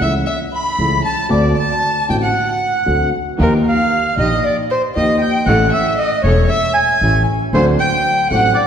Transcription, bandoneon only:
0.03 0.14 E5 medium
0.29 0.40 E5 medium
0.55 1.02 B5 medium
1.06 1.29 A5 medium
1.30 1.57 D5 medium
1.60 2.07 A5 medium
2.12 2.17 G5 medium
2.24 3.10 F#5 medium
3.43 3.54 A#4 medium
3.68 4.15 F5 medium
4.19 4.45 D#5 medium
4.46 4.57 D5 medium
4.71 4.82 C5 medium
4.97 5.22 D#5 medium
5.22 5.48 G5 medium
5.46 5.71 F#5 medium
5.73 5.99 E5 medium
5.99 6.23 D#5 medium
6.23 6.50 C#5 medium
6.49 6.73 E5 medium
6.74 7.23 G#5 medium
7.54 7.65 C5 medium
7.80 8.28 G5 medium
8.31 8.57 F#5 medium
8.54 8.66 D5 medium

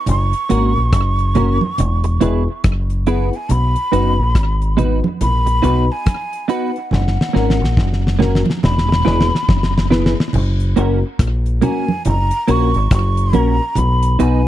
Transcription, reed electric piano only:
0.50 0.76 A#3 medium
0.50 0.76 C#4 medium
0.50 0.76 F#4 medium
0.50 0.76 A#4 medium
1.35 1.61 A#3 medium
1.35 1.62 C#4 medium
1.35 1.62 F#4 medium
1.35 1.62 A#4 medium
2.21 2.47 B3 medium
2.21 2.47 E4 medium
2.21 2.47 G#4 medium
2.21 2.48 B4 medium
3.07 3.33 B3 medium
3.07 3.33 E4 medium
3.07 3.33 G#4 medium
3.07 3.33 B4 medium
3.92 4.18 B3 medium
3.92 4.18 D#4 medium
3.92 4.19 F#4 medium
3.92 4.19 B4 loud
4.78 5.04 B3 medium
4.78 5.04 D#4 medium
4.78 5.04 F#4 medium
4.78 5.04 B4 medium
5.64 5.89 B3 medium
5.64 5.89 D#4 medium
5.64 5.90 F#4 medium
5.64 5.90 B4 medium
6.49 6.75 B3 medium
6.49 6.75 D#4 medium
6.49 6.75 F#4 medium
6.49 6.76 B4 medium
7.34 7.60 A#3 medium
7.34 7.61 C#4 medium
7.34 7.61 F#4 medium
7.34 7.61 A#4 medium
8.20 8.46 A#3 medium
8.20 8.46 C#4 medium
8.20 8.46 F#4 medium
8.20 8.47 A#4 medium
9.06 9.32 B3 medium
9.06 9.32 E4 medium
9.06 9.32 G#4 medium
9.06 9.32 B4 medium
9.90 10.17 B3 medium
9.90 10.17 E4 medium
9.90 10.17 G#4 medium
9.90 10.17 B4 medium
10.76 11.02 A#3 medium
10.76 11.03 C#4 medium
10.76 11.03 F#4 medium
10.76 11.03 A#4 medium
11.62 11.88 A#3 medium
11.62 11.88 C#4 medium
11.62 11.88 F#4 medium
11.62 11.89 A#4 medium
12.47 12.74 A#3 medium
12.47 12.74 C#4 medium
12.47 12.74 F#4 medium
12.47 12.74 A#4 medium
13.33 13.59 A#3 medium
13.33 13.59 C#4 medium
13.33 13.59 F#4 medium
13.33 13.60 A#4 loud
14.19 14.45 B3 medium
14.19 14.45 D#4 medium
14.19 14.45 F#4 medium
14.19 14.46 B4 loud

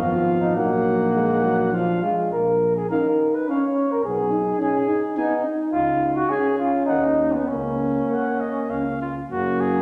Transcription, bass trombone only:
0.00 0.58 G#1 soft
0.56 2.03 A#1 soft
2.33 2.82 A#1 soft
4.05 4.52 B1 soft
5.74 6.21 C#2 soft
6.89 7.39 D#2 soft
7.49 8.00 C#2 soft
8.69 9.20 C#2 soft
9.30 9.81 F#1 soft

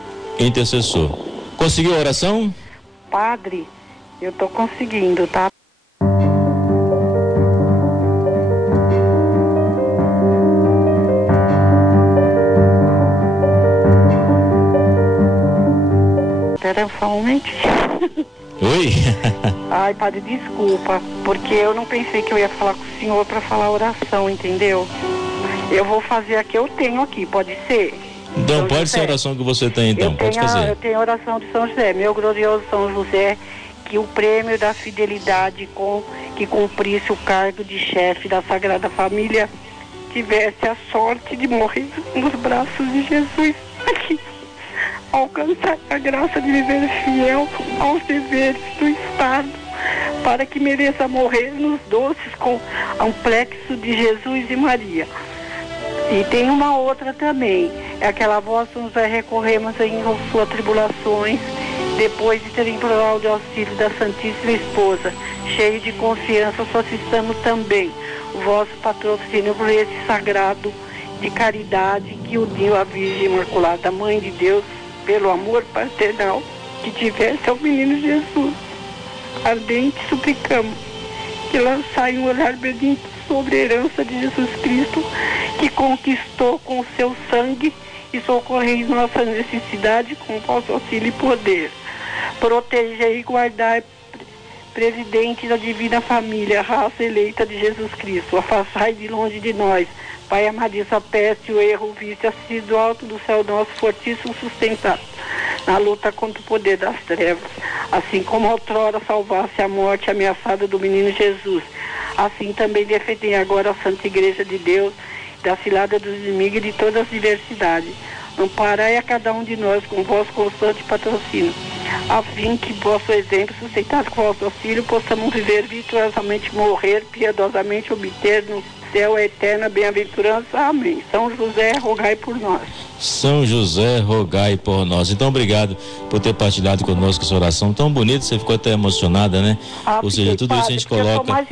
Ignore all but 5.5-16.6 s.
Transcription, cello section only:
6.02 6.10 G2 soft
6.35 6.43 G2 soft
6.69 6.77 G2 soft
7.01 7.09 G2 soft
7.35 7.43 G2 soft
7.68 7.76 G2 soft
8.01 8.09 G2 soft
8.35 8.43 G2 soft
8.68 8.76 G2 soft
9.02 9.10 G2 soft
9.34 9.42 G2 soft
9.66 9.74 G2 soft
10.00 10.08 G2 soft
10.32 10.40 G2 soft
10.65 10.73 G2 soft
10.96 11.04 G2 medium
11.28 11.36 G2 soft
11.61 11.69 G2 soft
11.92 12.00 G2 medium
12.24 12.32 G2 soft
12.56 12.64 G2 medium
12.88 12.96 G2 medium
13.21 13.29 G2 soft
13.53 13.61 G2 soft
13.87 13.95 G2 medium
14.20 14.28 G2 soft
14.53 14.61 G2 soft
14.86 14.94 G2 soft
15.20 15.28 G2 soft
15.56 15.64 G2 soft
15.92 16.00 G2 soft
16.30 16.38 G2 soft

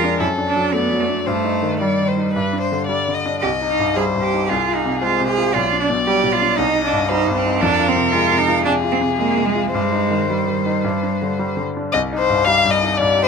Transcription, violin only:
0.00 0.22 A#4 medium
0.20 0.72 A4 soft
0.73 1.28 D5 soft
1.26 1.75 C5 soft
1.80 2.10 D5 soft
2.08 2.33 C5 soft
2.33 2.60 B4 soft
2.60 2.86 C5 soft
2.87 3.16 D5 soft
3.14 3.40 D#5 soft
3.41 3.98 D#5 soft
3.97 4.48 C5 soft
4.48 5.03 G#4 soft
5.02 5.55 C5 soft
5.54 6.59 D5 soft
6.58 7.11 D#5 soft
7.10 7.61 C5 soft
7.62 8.64 A#4 medium
8.66 9.71 G#4 soft
9.74 11.62 C5 soft
11.92 12.00 D#5 medium
12.19 12.46 C5 medium
12.45 12.72 F5 medium
12.71 12.99 D#5 medium
12.97 13.23 D5 medium
13.24 13.28 C5 medium

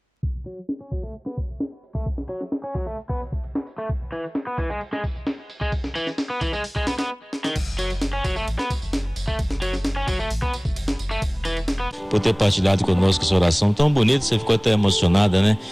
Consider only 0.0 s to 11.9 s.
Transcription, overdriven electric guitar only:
0.46 0.57 F#3 medium
0.81 0.91 C#4 medium
0.92 1.01 F#3 medium
1.03 1.13 A3 medium
1.26 1.35 B3 medium
1.95 2.04 A3 medium
2.29 2.40 F#3 medium
2.64 2.74 C#4 medium
2.75 2.84 F#3 medium
2.87 2.96 A3 medium
3.09 3.19 B3 medium
3.78 3.87 A3 medium
4.12 4.23 E3 medium
4.47 4.57 B3 medium
4.58 4.68 E3 medium
4.70 4.79 G#3 medium
4.93 5.02 G#3 loud
5.61 5.71 G#3 medium
5.96 6.07 E3 medium
6.30 6.40 B3 medium
6.41 6.51 E3 medium
6.53 6.62 G#3 medium
6.76 6.85 G#3 loud
6.87 6.93 B3 loud
6.99 7.09 B3 loud
7.44 7.54 D#3 medium
7.79 7.90 F#3 medium
8.13 8.23 C#4 medium
8.24 8.34 F#3 loud
8.36 8.45 A3 medium
8.59 8.68 B3 loud
9.28 9.37 A3 medium
9.62 9.73 F#3 medium
9.96 10.06 C#4 medium
10.08 10.17 F#3 loud
10.19 10.29 A3 medium
10.42 10.51 B3 loud
11.11 11.20 A3 medium
11.45 11.56 E3 medium
11.80 11.90 B3 medium

